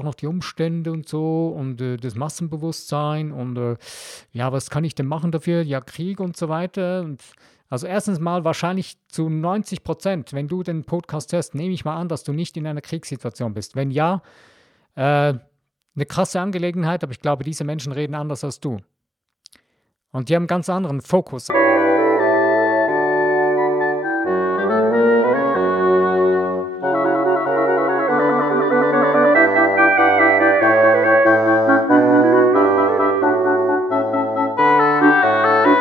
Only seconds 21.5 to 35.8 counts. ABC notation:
X:1
M:6/8
L:1/16
Q:3/8=93
K:D
V:1 name="Flute"
g6 e6 | f8- f z3 | [K:Bm] F3 G A2 ^A3 B c2 | F8- F2 z2 |
^a c' a c' a c' a c' a c' a c' | d' b d' b d' b d' b d' b d' b | [K:D] d'2 d'2 d'2 d'2 d'2 d'2 | c'2 c'2 c'2 c'2 c'2 c'2 |
b2 b2 b2 b2 b2 b2 | a2 a2 a2 a2 a2 a2 | f12 |]
V:2 name="Oboe"
b6 a6 | a6 b2 a2 g2 | [K:Bm] F3 G A2 ^A3 B c2 | F8- F2 z2 |
f e f e f e f e f e f e | f d f d f d f d f d f d | [K:D] g2 g2 g2 g2 g2 g2 | g2 g2 g2 g2 g2 g2 |
f2 f2 f2 e2 e2 e2 | f2 f2 f2 e2 e2 e2 | B2 A2 G2 F2 A2 B2 |]
V:3 name="Clarinet"
c2 B2 A2 G3 A c2 | d8- d2 E2 | [K:Bm] F3 G A2 ^A3 B c2 | F8- F2 z2 |
z2 E2 F2 ^A3 B c2 | B3 A G2 B2 c2 d2 | [K:D] e2 e2 g2 f2 e2 d2 | c3 B c2 z4 C2 |
D3 E F2 G3 A G2 | F6 z6 | z4 F z4 z F z |]
V:4 name="French horn"
E6 E6 | F8- F2 z2 | [K:Bm] F,3 G, A,2 ^A,3 B, C2 | F,8- F,2 z2 |
F E F E F E F E F E F E | B, D B, D B, D B, D B, D B, D | [K:D] E2 E2 E2 E2 E2 E2 | E2 E2 E2 E2 E2 E2 |
D2 D2 D2 D2 D2 D2 | D2 D2 D2 C2 C2 C2 | z4 D z4 z D z |]
V:5 name="Bassoon" clef=bass
G,,6 A,,6 | D,8- D,2 z2 | [K:Bm] F,,3 G,, A,,2 ^A,,3 B,, C,2 | F,,8- F,,2 z2 |
C,6 C,6 | D,6 D,6 | [K:D] G,,6 G,,6 | A,,6 A,,6 |
B,,6 G,,6 | A,,6 A,,6 | D,6 A,,6 |]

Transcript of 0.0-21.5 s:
auch noch die Umstände und so und äh, das Massenbewusstsein und äh, ja, was kann ich denn machen dafür? Ja, Krieg und so weiter. Und also erstens mal wahrscheinlich zu 90 Prozent, wenn du den Podcast hörst, nehme ich mal an, dass du nicht in einer Kriegssituation bist. Wenn ja, äh, eine krasse Angelegenheit, aber ich glaube, diese Menschen reden anders als du. Und die haben einen ganz anderen Fokus